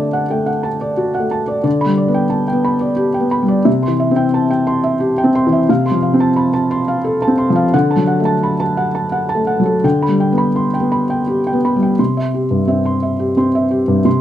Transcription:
0.00 1.60 D3 soft
0.00 0.21 A3 soft
0.00 0.81 D5 soft
0.00 0.63 A5 soft
0.13 0.41 F#5 soft
0.30 0.67 A3 soft
0.30 0.48 G5 soft
0.46 0.74 F#5 soft
0.63 0.91 A5 soft
0.81 1.08 D5 soft
0.97 1.25 F#4 soft
1.14 1.42 F#5 soft
1.20 1.56 A3 soft
1.31 1.58 A5 soft
1.48 1.62 D5 soft
1.64 3.62 D3 medium
1.64 1.91 D5 soft
1.81 2.08 B5 soft
1.86 2.22 G3 soft
1.97 2.25 D5 soft
2.08 2.44 B3 soft
2.14 2.41 G5 soft
2.30 2.48 A5 soft
2.48 2.75 G5 soft
2.52 2.89 B3 soft
2.65 2.92 B5 soft
2.81 3.08 D5 soft
2.96 3.25 G4 soft
3.14 3.42 G5 soft
3.20 3.57 B3 soft
3.31 3.59 B5 soft
3.43 3.66 G3 soft
3.48 3.66 D5 soft
3.65 5.65 C3 medium
3.65 3.93 E5 soft
3.83 4.10 C6 soft
3.88 4.24 E3 soft
4.00 4.27 E5 soft
4.11 4.48 C4 soft
4.16 4.44 G5 medium
4.34 4.51 A5 soft
4.50 4.78 G5 soft
4.67 4.95 C6 soft
4.84 5.11 E5 medium
5.00 5.28 G4 soft
5.18 5.45 G5 soft
5.24 5.60 C4 soft
5.35 5.62 C6 soft
5.47 5.69 E3 soft
5.52 5.69 E5 medium
5.69 7.69 C3 medium
5.69 5.97 F5 medium
5.86 6.13 C6 soft
5.91 6.28 F3 soft
6.02 6.30 F5 soft
6.14 6.50 C4 soft
6.20 6.47 A5 medium
6.36 6.54 B5 soft
6.54 6.81 A5 medium
6.71 6.98 C6 soft
6.88 7.15 F5 medium
7.04 7.32 A4 medium
7.22 7.49 A5 medium
7.28 7.64 C4 soft
7.38 7.66 C6 medium
7.50 7.73 F3 soft
7.56 7.73 F5 medium
7.74 9.80 D3 medium
7.74 8.01 F#5 medium
7.91 8.18 A5 soft
7.96 8.33 F#3 soft
8.07 8.35 F#5 soft
8.20 8.56 A3 soft
8.25 8.52 A5 medium
8.43 8.60 B5 soft
8.60 8.87 A5 medium
8.77 9.05 F#5 medium
8.95 9.23 A5 soft
9.12 9.41 F#5 soft
9.29 9.58 A5 soft
9.35 9.74 A3 soft
9.47 9.76 F#5 soft
9.60 9.84 F#3 soft
9.66 9.84 A4 soft
9.84 11.95 D3 medium
9.84 10.13 G5 soft
10.02 10.31 B5 soft
10.08 10.47 G3 soft
10.20 10.49 G5 soft
10.32 10.71 B3 soft
10.38 10.67 B5 soft
10.56 10.74 C6 soft
10.74 11.03 G5 soft
10.80 11.19 B3 soft
10.92 11.21 B5 soft
11.10 11.39 G5 soft
11.28 11.56 G4 soft
11.47 11.75 G5 soft
11.53 11.90 B3 soft
11.65 11.93 B5 soft
11.76 11.99 G3 soft
11.82 12.00 G5 soft
11.99 14.01 C3 soft
11.99 12.27 C6 soft
12.17 12.45 E5 soft
12.34 12.62 G4 soft
12.51 12.79 G2 soft
12.67 13.35 C4 soft
12.67 12.96 E5 soft
12.86 13.13 C6 soft
13.02 13.30 E5 soft
13.19 13.47 G4 soft
13.37 14.01 C4 soft
13.37 13.65 C6 soft
13.55 13.82 E5 soft
13.71 13.98 G4 soft
13.88 14.05 G2 soft
14.05 14.21 C3 medium
14.05 14.21 C6 soft

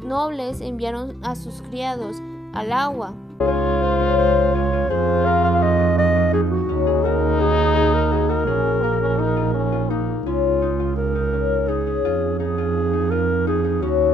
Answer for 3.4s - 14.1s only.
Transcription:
3.40 4.92 C#2 medium
3.40 4.00 C#4 medium
3.40 5.45 D#4 medium
3.40 4.86 F4 medium
3.40 4.90 G#4 medium
3.47 3.83 F4 medium
3.47 3.84 C#5 medium
3.82 4.54 F4 medium
3.82 4.17 C5 medium
4.01 4.19 C#4 medium
4.18 6.68 C#4 medium
4.18 4.55 C5 medium
4.54 4.73 F4 medium
4.54 4.91 C#5 loud
4.73 5.79 F4 medium
4.89 6.70 F2 medium
4.89 6.37 F4 medium
4.89 6.86 G#4 medium
4.89 5.27 C5 loud
5.25 7.38 A#4 medium
5.25 5.43 F5 medium
5.44 5.49 F5 medium
5.54 5.64 F5 medium
5.62 6.33 D#4 medium
5.62 5.98 D#5 loud
5.79 6.15 F4 medium
5.98 6.31 D#5 loud
6.15 7.11 F4 medium
6.33 7.58 D#4 medium
6.33 6.41 G#4 medium
6.51 7.05 F#4 medium
6.69 8.49 D#2 medium
6.69 9.59 C#4 medium
6.69 8.43 D#4 loud
6.87 8.47 G#4 medium
7.04 7.40 F#4 medium
7.04 7.42 A#4 medium
7.40 8.11 F#4 medium
7.40 7.76 G#4 medium
7.58 7.75 D#4 medium
7.76 9.18 D#4 medium
7.76 7.95 G#4 loud
7.94 8.14 A#4 medium
8.12 8.29 F#4 medium
8.12 8.31 G#4 medium
8.29 9.43 F#4 medium
8.29 9.90 A#4 medium
8.47 10.22 A#1 medium
8.47 8.85 C#4 medium
8.47 10.74 G#4 medium
8.83 9.01 A#3 medium
8.83 10.95 A#4 medium
9.01 9.20 C#4 medium
9.19 9.90 D#4 medium
9.19 9.53 D#4 medium
9.37 9.72 F4 medium
9.54 9.91 C#4 medium
9.72 10.79 F4 medium
9.90 10.26 A#3 medium
9.90 10.62 D#4 medium
10.26 12.06 C#2 medium
10.26 11.33 C#4 medium
10.26 10.93 F4 medium
10.62 11.15 D#4 medium
10.80 12.04 F4 medium
10.97 11.70 A#4 medium
11.15 11.68 D#4 medium
11.33 11.86 C#4 medium
11.68 12.39 D#4 medium
11.68 12.39 G#4 medium
11.86 13.82 C#4 medium
12.04 13.84 F2 medium
12.04 12.58 F4 medium
12.39 12.93 D#4 medium
12.39 13.12 G#4 medium
12.58 13.11 F4 medium
12.93 13.47 D#4 medium
13.11 14.13 F4 medium
13.11 13.47 A#4 medium
13.47 13.64 D#4 medium
13.47 13.84 G#4 medium
13.64 14.13 D#4 medium
13.82 14.13 D#2 medium
13.82 14.13 C#4 medium
13.82 14.13 F#4 medium

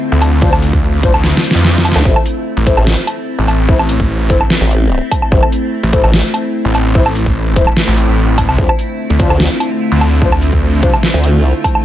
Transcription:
0.00 2.01 D3 medium
0.00 2.01 A3 medium
0.00 2.01 C4 medium
0.00 2.01 E4 medium
0.00 2.01 F4 medium
0.12 0.71 D2 loud
0.22 closed hi-hat medium
0.22 low woodblock medium
0.42 0.50 D4 medium
0.42 0.50 F4 medium
0.42 0.50 C5 loud
0.42 kick loud
0.53 low woodblock medium
0.62 closed hi-hat medium
0.73 1.12 D2 medium
0.73 kick medium
1.03 1.11 D4 loud
1.03 1.11 F4 medium
1.03 1.11 C5 loud
1.03 kick loud
1.03 open hi-hat medium
1.14 1.33 D2 loud
1.14 low woodblock medium
1.24 snare medium
1.37 snare medium
1.44 closed hi-hat medium
1.51 1.94 F2 loud
1.51 snare medium
1.64 snare medium
1.75 snare loud
1.75 closed hi-hat soft
1.85 closed hi-hat medium
1.85 low woodblock medium
1.92 2.04 D2 loud
1.92 snare loud
1.92 low woodblock medium
2.05 2.14 A1 loud
2.05 8.54 A3 medium
2.05 11.85 C4 medium
2.05 11.81 E4 medium
2.05 2.18 E4 medium
2.05 2.18 A4 medium
2.05 2.18 C5 medium
2.05 kick loud
2.16 low woodblock medium
2.26 closed hi-hat medium
2.57 2.76 A1 medium
2.67 2.79 E4 loud
2.67 2.79 A4 medium
2.67 2.79 C5 loud
2.67 kick loud
2.67 open hi-hat loud
2.77 2.96 A1 loud
2.77 low woodblock medium
2.87 snare loud
3.07 closed hi-hat medium
3.07 low woodblock soft
3.39 3.98 A1 loud
3.48 closed hi-hat medium
3.48 low woodblock medium
3.69 3.77 E4 loud
3.69 3.77 A4 medium
3.69 3.77 C5 loud
3.69 kick loud
3.79 low woodblock medium
3.89 closed hi-hat medium
4.00 4.39 A1 loud
4.00 kick medium
4.30 4.38 E4 loud
4.30 4.38 A4 medium
4.30 4.38 C5 loud
4.30 kick loud
4.30 open hi-hat medium
4.41 low woodblock medium
4.50 snare loud
4.61 5.00 A1 loud
4.71 closed hi-hat medium
5.11 kick medium
5.11 closed hi-hat medium
5.11 low woodblock medium
5.22 low woodblock medium
5.32 5.41 A1 loud
5.32 5.45 E4 medium
5.32 5.45 A4 medium
5.32 5.45 C5 medium
5.32 kick loud
5.43 low woodblock medium
5.52 closed hi-hat medium
5.83 6.02 A1 loud
5.93 6.06 E4 loud
5.93 6.06 A4 medium
5.93 6.06 C5 loud
5.93 kick loud
5.93 open hi-hat medium
6.04 6.22 A1 loud
6.04 low woodblock medium
6.13 snare loud
6.34 closed hi-hat medium
6.34 low woodblock medium
6.65 7.25 A1 loud
6.75 closed hi-hat medium
6.75 low woodblock medium
6.95 7.03 E4 medium
6.95 7.03 A4 medium
6.95 7.03 C5 loud
6.95 kick loud
7.06 low woodblock medium
7.15 closed hi-hat medium
7.26 7.65 A1 loud
7.26 kick medium
7.56 7.64 E4 loud
7.56 7.64 A4 medium
7.56 7.64 C5 loud
7.56 kick loud
7.56 open hi-hat medium
7.67 low woodblock medium
7.77 snare loud
7.88 8.06 A1 loud
7.97 closed hi-hat medium
8.08 8.47 A1 loud
8.38 kick medium
8.38 closed hi-hat medium
8.38 low woodblock medium
8.49 8.57 C2 loud
8.49 low woodblock medium
8.58 8.67 D2 loud
8.58 11.85 D3 medium
8.58 11.85 A3 medium
8.58 8.71 D4 medium
8.58 11.85 F4 medium
8.58 8.71 F4 medium
8.58 8.71 C5 medium
8.58 kick loud
8.69 low woodblock medium
8.79 closed hi-hat medium
9.10 9.29 D2 medium
9.20 9.32 D4 loud
9.20 9.32 F4 medium
9.20 9.32 C5 loud
9.20 kick loud
9.20 open hi-hat medium
9.30 9.49 D2 loud
9.30 low woodblock medium
9.40 snare loud
9.60 closed hi-hat medium
9.60 low woodblock medium
9.92 10.51 D2 loud
10.01 closed hi-hat medium
10.01 low woodblock medium
10.22 10.30 D4 loud
10.22 10.30 F4 medium
10.22 10.30 C5 loud
10.22 kick loud
10.32 low woodblock medium
10.42 closed hi-hat medium
10.53 10.92 D2 loud
10.53 kick medium
10.83 10.91 D4 loud
10.83 10.91 F4 medium
10.83 10.91 C5 loud
10.83 kick loud
10.83 open hi-hat medium
10.94 low woodblock medium
11.03 snare loud
11.14 11.53 D2 medium
11.24 closed hi-hat medium
11.64 kick medium
11.64 closed hi-hat medium
11.64 low woodblock medium
11.75 low woodblock medium

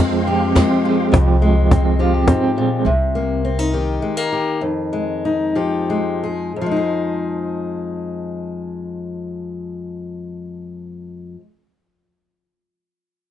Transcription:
0.00 0.52 F2 medium
0.00 1.10 F2 medium
0.00 1.12 F3 medium
0.00 0.55 G#3 medium
0.00 0.84 G#3 medium
0.00 1.12 G#3 medium
0.00 0.56 C4 medium
0.00 1.71 C4 medium
0.00 0.27 G4 medium
0.00 1.12 F5 medium
0.00 1.09 G5 medium
0.00 1.09 C6 medium
0.27 1.10 F3 medium
0.27 1.13 G4 medium
0.27 0.85 G4 medium
0.55 1.41 G#3 medium
0.55 1.70 C4 medium
0.55 cajon bass medium
0.55 snare medium
0.55 cajon slap medium
0.55 ride medium
0.85 1.40 G#3 medium
0.85 1.15 G4 medium
0.85 cajon slap soft
1.12 2.24 C2 medium
1.12 2.27 F2 medium
1.12 2.85 F3 medium
1.12 1.99 G4 medium
1.12 cajon bass medium
1.12 cajon slap medium
1.42 2.55 G#3 medium
1.42 2.85 G#3 medium
1.71 2.27 C4 medium
1.71 3.44 C4 medium
1.71 cajon bass medium
1.71 cajon slap medium
1.99 2.82 F3 medium
1.99 2.14 F4 medium
1.99 2.82 G4 medium
2.14 2.91 G4 medium
2.28 2.57 G#2 medium
2.28 2.91 C4 medium
2.28 cajon bass medium
2.28 cajon slap medium
2.56 2.86 A#2 medium
2.56 2.91 G#3 medium
2.56 cajon slap soft
2.85 3.97 C2 loud
2.85 3.72 C3 medium
3.15 4.02 A#3 medium
3.45 3.59 C4 medium
3.59 4.62 D#4 soft
3.74 5.55 D#3 medium
3.74 4.31 G4 medium
4.02 4.17 G#3 medium
4.17 4.62 A#3 medium
4.32 4.58 G4 medium
4.61 6.55 F2 medium
4.93 5.88 G#3 medium
5.25 6.52 D#4 medium
5.55 6.51 F3 medium
5.55 6.21 G4 medium
5.90 6.65 G#3 medium
6.24 6.52 G#4 medium
6.56 11.35 F2 medium
6.61 11.40 F3 medium
6.66 11.45 G#3 medium
6.71 11.50 D#4 medium
6.76 11.55 G#4 medium

